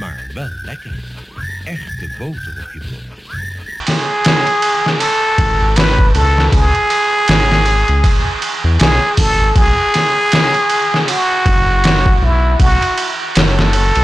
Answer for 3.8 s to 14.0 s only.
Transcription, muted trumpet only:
3.87 5.01 G#4 loud
4.99 5.78 A4 loud
5.77 6.14 B4 loud
6.15 6.55 A4 loud
6.54 8.55 G#4 loud
8.80 9.21 G#4 loud
9.19 9.59 A4 loud
9.57 11.11 G#4 loud
11.09 12.26 F#4 loud
12.24 12.61 E4 loud
12.61 13.08 F#4 loud
13.37 14.03 A4 loud

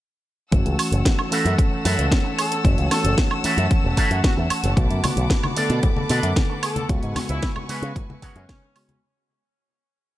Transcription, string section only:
0.52 4.73 C#5 medium
0.52 8.98 F#5 medium
0.52 6.85 A5 medium
0.52 4.73 E6 medium
4.77 6.87 B4 medium
4.77 6.87 D6 medium
6.89 9.00 B4 medium
6.89 9.00 G#5 medium
6.89 9.00 C#6 medium

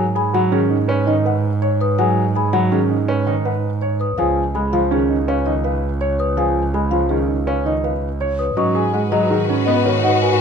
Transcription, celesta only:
0.16 0.40 B5 medium
1.81 2.05 D#6 medium
2.00 2.23 G#5 medium
2.36 2.60 B5 medium
4.01 4.24 D#6 medium
4.19 4.42 G#5 medium
4.55 4.79 B5 medium
6.20 6.43 D#6 medium
6.38 6.62 G#5 medium
6.74 6.98 B5 medium
8.39 8.63 D#6 medium
8.57 8.81 C#6 medium
8.75 8.99 G#5 medium
9.12 9.36 A#5 medium
10.04 10.28 F#5 medium
10.22 10.41 G#5 medium

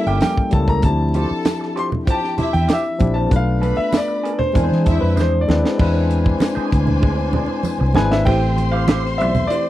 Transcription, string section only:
0.00 0.16 E4 medium
0.00 0.16 E5 loud
1.15 1.73 A4 medium
1.15 1.73 A5 medium
2.07 2.32 G4 medium
2.07 2.32 G5 medium
2.39 2.64 E4 medium
2.39 2.64 E5 loud
3.61 4.21 B4 medium
3.61 4.20 B5 medium
4.55 4.80 G#4 medium
4.55 4.80 G#5 medium
4.87 5.12 E4 loud
4.87 5.11 E5 loud
5.80 8.23 D4 medium
5.80 8.23 C5 medium
5.80 8.23 G#5 medium
8.27 9.70 C5 medium
8.27 9.70 C6 loud

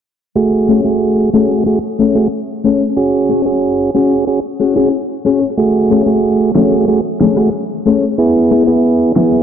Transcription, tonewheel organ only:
0.36 0.81 A3 medium
0.36 0.81 F#4 medium
0.36 0.81 G#4 medium
0.84 1.30 A3 medium
0.84 1.30 F#4 medium
0.84 1.30 G#4 medium
1.34 1.64 A3 medium
1.34 1.64 F#4 medium
1.34 1.64 G#4 medium
1.66 1.79 A3 medium
1.66 1.79 F#4 medium
1.66 1.79 G#4 medium
2.15 2.28 A3 medium
2.15 2.28 F#4 medium
2.15 2.28 G#4 medium
2.96 3.42 C#4 medium
2.96 3.42 F#4 medium
2.96 3.42 G#4 medium
3.45 3.91 C#4 medium
3.45 3.91 F#4 medium
3.45 3.91 G#4 medium
3.95 4.25 C#4 medium
3.95 4.25 F#4 medium
3.95 4.25 G#4 medium
4.27 4.40 C#4 medium
4.27 4.40 F#4 medium
4.27 4.40 G#4 medium
4.76 4.89 C#4 medium
4.76 4.89 F#4 medium
4.76 4.89 G#4 medium
5.57 6.03 A3 medium
5.57 6.03 F#4 medium
5.57 6.03 G#4 medium
6.06 6.51 A3 medium
6.06 6.52 F#4 medium
6.06 6.52 G#4 medium
6.55 6.85 A3 medium
6.55 6.85 F#4 medium
6.55 6.86 G#4 medium
6.88 7.01 A3 medium
6.88 7.01 F#4 medium
6.88 7.01 G#4 medium
7.37 7.49 A3 medium
7.37 7.50 F#4 medium
7.37 7.50 G#4 medium
8.18 8.63 B3 medium
8.18 8.63 E4 medium
8.18 8.64 G#4 loud
8.67 9.12 B3 medium
8.67 9.12 E4 medium
8.67 9.12 G#4 medium
9.16 9.42 B3 medium
9.16 9.42 E4 medium
9.16 9.42 G#4 medium

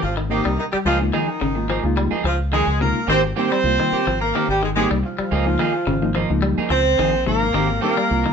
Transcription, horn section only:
0.02 0.15 F3 medium
0.02 0.15 F4 medium
0.30 0.56 D#3 medium
0.30 0.56 D#4 medium
0.59 0.65 D#3 medium
0.59 0.65 D#4 medium
0.73 0.78 G3 medium
0.73 0.78 G4 medium
0.85 0.98 F3 medium
0.85 0.98 F4 medium
1.14 1.94 D#3 medium
1.14 1.94 D#4 medium
2.27 2.39 F3 medium
2.27 2.39 F4 medium
2.53 2.79 G#3 medium
2.53 2.79 G#4 loud
2.81 3.07 A#3 medium
2.81 3.07 A#4 medium
3.09 3.22 C4 medium
3.09 3.22 C5 loud
3.37 4.16 C4 loud
3.37 4.16 C5 loud
4.21 4.46 A#3 medium
4.21 4.46 A#4 medium
4.49 4.63 G3 medium
4.49 4.63 G4 medium
4.64 4.69 G#3 medium
4.64 4.69 G#4 medium
4.76 4.88 G#3 medium
4.76 4.88 G#4 medium
5.05 6.40 F3 medium
5.05 6.40 F4 medium
6.70 7.22 C4 medium
6.70 7.22 C5 loud
7.27 7.78 A#3 medium
7.27 7.78 A#4 medium
7.82 8.33 A#3 medium
7.82 8.33 A#4 loud

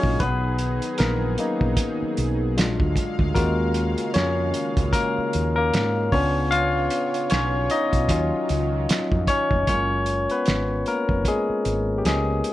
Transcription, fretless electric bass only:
0.04 0.19 A#1 medium
0.21 0.79 B1 loud
1.00 1.35 A#1 loud
1.62 1.77 A#1 medium
2.02 muted fretless electric bass stroke soft
2.18 2.58 B1 medium
2.58 2.78 A#1 loud
2.80 2.95 D2 loud
3.19 3.35 D2 medium
3.36 3.94 D#2 loud
4.16 4.51 F2 medium
4.77 4.92 C#2 medium
5.18 muted fretless electric bass stroke soft
5.35 5.70 D#2 medium
5.74 6.09 G#2 loud
6.13 6.88 C#2 loud
7.32 7.67 B1 medium
7.93 8.08 B1 medium
8.09 8.30 D#2 loud
8.34 muted fretless electric bass stroke soft
8.50 8.86 C#2 medium
9.12 9.27 F2 medium
9.51 9.66 F1 medium
9.68 10.26 F#1 medium
10.48 10.83 G#1 medium
11.09 11.24 F1 medium
11.49 muted fretless electric bass stroke soft
11.66 12.01 G#1 medium
12.05 12.41 C#2 medium

